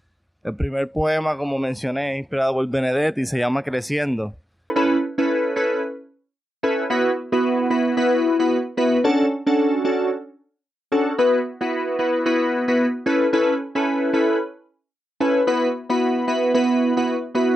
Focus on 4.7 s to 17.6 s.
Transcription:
X:1
M:4/4
L:1/16
Q:"Swing 16ths" 1/4=112
K:A
V:1 name="Synth keys"
[CEAB] z2 [CEAB]3 [CEAB]2 z6 [CEAB] z | [B,EFB] z2 [B,EFB]3 [B,EFB]2 [B,EFB]3 [B,EFB] z2 [B,EFB] z | [CDFA] z2 [CDFA]3 [CDFA]2 z6 [CDFA] z | [B,EFB] z2 [B,EFB]3 [B,EFB]2 [B,EFB]3 [B,EFB] z2 [CEAB] z |
[CEAB] z2 [CEAB]3 [CEAB]2 z6 [CEAB] z | [B,EFB] z2 [B,EFB]3 [B,EFB]2 [B,EFB]3 [B,EFB] z2 [B,EFB] z |]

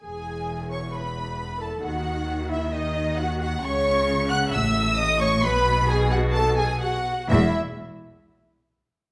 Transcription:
X:1
M:4/4
L:1/8
Q:1/4=132
K:E
V:1 name="Violin section"
g3 c' b3 a | f3 e d2 f f | c'3 f' e'2 d' c' | b2 g f a g f2 |
e z6 z |]
V:2 name="Violin section"
g3 c' b3 a | f3 e d2 f f | c'3 f' e'2 d' c' | b2 g f a g f2 |
e z6 z |]
V:3 name="Viola section"
G3 c B3 A | F3 E D2 F F | c3 f e2 d c | B2 G F A G F2 |
E z6 z |]
V:4 name="Cello section" clef=bass
E,,8 | D,8 | C,4 A,,4 | B,,6- B,, z |
E,, z6 z |]
V:5 name="Double bass section" clef=bass
E,,,8 | D,,8 | C,,4 A,,,4 | B,,,6- B,,, z |
E,,, z6 z |]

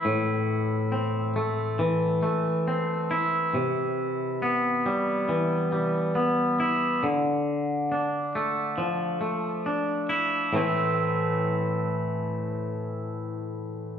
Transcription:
X:1
M:4/4
L:1/8
Q:1/4=68
K:Am
V:1 name="Clean electric guitar"
[A,,E,A,CE]2 C A, E, A, C E | C,2 B, G, E, G, B, E | D,2 D A, F, A, D E | [A,,E,A,CE]8 |]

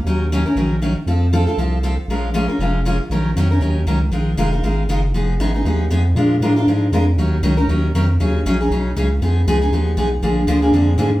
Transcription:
X:1
M:4/4
L:1/8
Q:"Swing" 1/4=236
K:Bbm
V:1 name="Steel-string acoustic guitar"
[E,G,DEB] z [E,G,DEB] [DEB] [E,G,DEB] z [E,G,DEB] z | [F,CF=A] z [F,CFA] [CFA] [F,CFA] z [F,CFA] z | [F,A,DFB] z [F,A,DFB] [DFB] [F,A,DFB] z [F,A,DFB] z | [K:Ebm] [E,G,DEB] z [E,G,DEB] [DEB] [E,G,DEB] z [E,G,DEB] z |
[E,A,EFB] z [E,A,EFB] [EFB] [E,A,EFB] z [E,A,EFB] z | [F,CEA] z [F,CEA] [CEA] [F,CEA] z [F,CEA] z | [F,A,=DFB] z [F,A,DFB] [DFB] [F,A,DFB] z [F,A,DFB] z | [E,G,DEB] z [E,G,DEB] [DEB] [E,G,DEB] z [E,G,DEB] z |
[D,G,DEA] z [D,G,DEA] [DEA] [D,G,DEA] z [D,G,DEA] z | [F,CEA] z [F,CEA] [CEA] [F,CEA] z [F,CEA] z | [=D,F,B,=DA] z [D,F,B,DA] [B,DA] [D,F,B,DA] z [D,F,B,DA] z |]
V:2 name="Sub bass" clef=bass
E,,4 B,,,4 | F,,4 C,,4 | B,,,4 F,,,4 | [K:Ebm] B,,,2 F,,2 E,,2 D,,2 |
B,,,2 F,,,2 A,,,2 G,,,2 | F,,,2 A,,,2 E,,2 F,,2 | B,,2 =A,,2 _A,,2 F,,2 | E,,2 D,,2 E,,2 F,,2 |
E,,2 B,,,2 C,,2 D,,2 | F,,2 D,,2 E,,2 C,,2 | B,,,2 =D,,2 F,,2 A,,2 |]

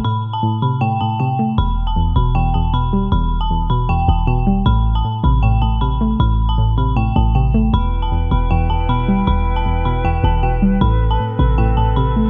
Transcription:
X:1
M:4/4
L:1/16
Q:1/4=156
K:Em
V:1 name="Synth bell"
b3 a z2 b2 g2 a2 g4 | b3 a z2 b2 g2 a2 b4 | b3 a z2 b2 g2 a2 g4 | b3 a z2 b2 g2 a2 b4 |
b3 a z2 b2 g2 a2 g4 | b3 a z2 b2 g2 a2 b4 | b3 a z2 b2 g2 a2 g4 | b3 a z2 b2 g2 a2 b4 |]
V:2 name="Flute section"
z16 | z16 | z16 | z16 |
z16 | [EBg]16- | [EBg]16 | [CA]16 |]
V:3 name="Synth pluck" clef=bass
[A,,C,A,]4 A,,2 C,2 A,,2 A,,2 C,2 A,2 | E,,4 E,,2 B,,2 E,,2 E,,2 B,,2 G,2 | E,,4 E,,2 B,,2 E,,2 E,,2 B,,2 G,2 | A,,4 A,,2 C,2 A,,2 A,,2 C,2 A,2 |
A,,4 A,,2 C,2 A,,2 A,,2 C,2 A,2 | E,,4 E,,2 B,,2 E,,2 E,,2 B,,2 G,2 | E,,4 E,,2 B,,2 E,,2 E,,2 B,,2 G,2 | A,,4 A,,2 C,2 A,,2 A,,2 C,2 A,2 |]
V:4 name="808-style bass" clef=bass
z16 | E,,,6 E,,,8- E,,,2 | E,,,8- E,,,2 E,,,6 | A,,,4 z2 A,,,8- A,,,2 |
A,,,8- A,,,2 A,,,6 | E,,,6 E,,,8- E,,,2 | E,,,8- E,,,2 E,,,6 | A,,,4 z2 A,,,8- A,,,2 |]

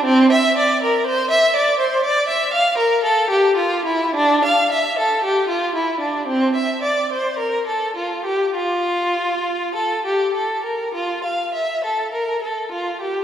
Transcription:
X:1
M:4/4
L:1/16
Q:1/4=54
K:F
V:1 name="Violin"
C e d B c e d c d e f B A G F E | D f e A G F E D C e d c B A F G | F4 A G A B F f e A B A F G |]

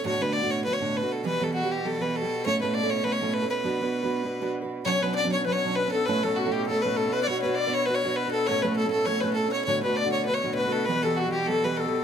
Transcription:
X:1
M:4/4
L:1/16
Q:"Swing" 1/4=199
K:Bm
V:1 name="Fiddle"
c2 B2 d2 c2 B c3 B2 A2 | B2 A2 F2 G2 A2 B2 A4 | c2 B2 d2 c2 B c3 B2 B2- | B12 z4 |
c2 B2 d2 c2 B c3 B2 A2 | B2 A2 F2 G2 A2 B2 A2 B3/2 d/2 | c2 B2 d2 c2 B c3 B2 A2 | c2 B2 A2 A2 c2 B2 A2 c2 |
c2 B2 d2 c2 B c3 B2 A2 | B2 A2 F2 G2 A2 B2 A4 |]
V:2 name="Flute"
z16 | z16 | z16 | z16 |
c2 B2 d2 c2 B c3 B2 A2 | B2 A2 F2 G2 A2 B2 A2 B2 | c4 d2 c2 B c3 B2 A2 | c2 B2 A2 A2 c2 B2 A2 c2 |
c2 B2 d4 B c3 B4 | B2 A2 F2 z2 A2 B2 A4 |]
V:3 name="Steel-string acoustic guitar"
[D,,A,,D,A,DF]2 [D,,A,,D,A,DF]3 [D,,A,,D,A,DF]3 [D,A,DF]2 [D,,A,,D,A,DF]3 [D,A,DF]3 | [E,G,B,G]2 [E,G,B,G]3 [E,G,B,G]3 [E,G,B,G]2 [E,G,B,G]3 [G,B,G]3 | [A,,A,CEA]2 [A,,A,CEA]3 [A,,A,CEA]3 [A,CEA]2 [A,,A,CEA]3 [CEA]3 | [B,DFB]2 [B,DFB]3 [B,DFB]3 [B,DFB]2 [B,DFB]3 [DFB]3 |
[B,,F,B,CD]2 [B,,F,B,CD]3 [B,,F,B,CD]3 [F,B,CD]2 [B,,F,B,CD]3 [B,CD]3 | [A,,A,CEA]2 [A,,A,CEA]3 [A,,A,CEA]3 [A,CEA]2 [A,,A,CEA]3 [CEA]3 | [B,DFB]2 [B,DFB]3 [B,DFB]3 [B,DFB]2 [B,DFB]3 [DF]3 | [A,,A,CEA]2 [A,,A,CEA]3 [A,,A,CEA]3 [A,CEA]2 [A,,A,CEA]3 [CEA]3 |
[D,,A,,D,A,DF]2 [D,,A,,D,A,DF]3 [D,,A,,D,A,DF]3 [D,A,DF]2 [D,,A,,D,A,DF]3 [D,A,DF]3 | [E,G,B,G]2 [E,G,B,G]3 [E,G,B,G]3 [E,G,B,G]2 [E,G,B,G]3 [G,B,G]3 |]
V:4 name="Cello" clef=bass
B,,16- | B,,16- | B,,16- | B,,16 |
B,,16- | B,,16- | B,,16- | B,,16 |
B,,16- | B,,16 |]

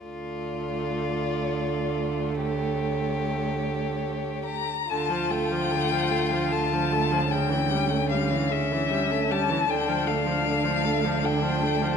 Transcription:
X:1
M:3/4
L:1/16
Q:1/4=75
K:Dm
V:1 name="Violin"
d12 | ^c8- c2 b2 | a2 g6 a4 | g4 f2 e4 a2 |
g2 f6 g4 |]
V:2 name="Violin"
F12 | G8- G3 z | F12 | ^C12 |
D12 |]
V:3 name="Viola" clef=bass
A,12- | A,8- A,3 z | D, F, A, F, D, F, A, F, D, F, A, F, | ^C, E, G, A, G, E, C, E, G, A, G, E, |
D, F, A, F, D, F, A, F, D, F, A, F, |]
V:4 name="Cello" clef=bass
D,,12- | D,,8- D,,3 z | D,,12- | D,,12 |
D,,12 |]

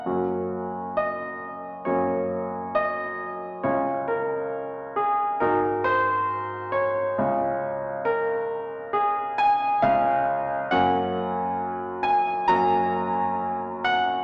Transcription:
X:1
M:4/4
L:1/8
Q:1/4=68
K:F#
V:1 name="Grand piano"
f2 d2 c2 d2 | c A2 G A ^B2 c- | c2 A2 G g e2 | f3 g a3 f |]
V:2 name="Grand piano"
[F,,A,CF]4 [F,,A,CF]4 | [C,,G,CE]4 [G,,G,DF]4 | [C,,G,CE]6 [C,,G,CE]2 | [F,,A,CF]4 [F,,A,CF]4 |]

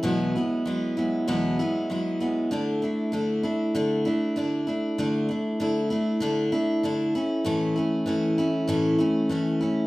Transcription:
X:1
M:4/4
L:1/8
Q:1/4=97
K:Dlyd
V:1 name="Steel-string acoustic guitar"
[E,,B,,F,G,B,E] [F,G,B,E] [F,G,B,E] [F,G,B,E] [E,,B,,F,G,B,E] [F,G,B,E] [F,G,B,E] [F,G,B,E] | [D,A,DE] [A,DE] [D,A,DE] [A,DE] [D,A,DE] [A,DE] [D,A,DE] [A,DE] | [D,A,DE] [A,DE] [D,A,DE] [A,DE] [D,A,DE] [A,DE] [D,A,DE] [A,CE] | [A,,E,A,CE] [A,CE] [E,A,CE] [A,CE] [A,,E,A,CE] [A,CE] [E,A,CE] [A,CE] |]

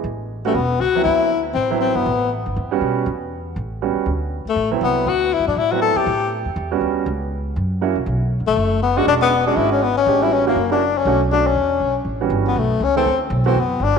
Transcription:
X:1
M:4/4
L:1/8
Q:"Swing" 1/4=240
K:Amix
V:1 name="Tenor saxophone"
z3 A, B,2 F2 | E3 z =C2 C B,- | B,2 z6 | z8 |
z3 A,2 z B,2 | F2 E D E F A G- | G2 z6 | z8 |
z3 A,3 B, F | D B,2 D E C B, C- | C E C _B,2 D2 C- | C z D C4 z |
z3 B, A,2 C =C- | =C z2 C B,2 D z |]
V:2 name="Grand piano"
z3 [G,B,CF] z3 [F,B,=CE]- | [F,B,=CE]2 z3 [F,B,CE]3 | z4 z [G,B,CF]3 | z6 [G,B,CF]2 |
z4 z [F,B,=CE]3 | z4 z [F,B,=CE]3 | z4 z [G,B,CF]3 | z6 [^A,CEF] z |
z6 z [^G,CDF]- | [^G,CDF]2 z [G,CDF]3 z2 | [^G,=CD=G] [=G,B,^CF]2 [_B,CEF] z [^A,CEF] z2 | [A,CDF] z [A,CDF] z4 z |
z [E,G,B,CF]3 z3 [E,A,B,=CA] | z3 [E,A,B,=CF] z4 |]
V:3 name="Upright bass" clef=bass
A,,,4 E,,,2 C,,2 | D,,4 A,,,3 G,,, | A,,,3 G,,, E,,2 B,,2 | E,,4 A,,,3 z |
D,,3 z A,,,2 =C,,2 | D,,2- (3D,, F,, A,, A,,3 z | A,,3 E,, E,,2 D,,2 | C,,4 F,,3 =C,, |
B,,,2- (3B,,, D,, _B,,, F,,,4 | E,,,4 ^G,,,4 | A,,,4 F,,,4 | B,,,4 E,,2 B,,,2 |
A,,,2 G,,,2 B,,,2 C,,2 | D,,2 B,,,2 F,,,2 G,,,2 |]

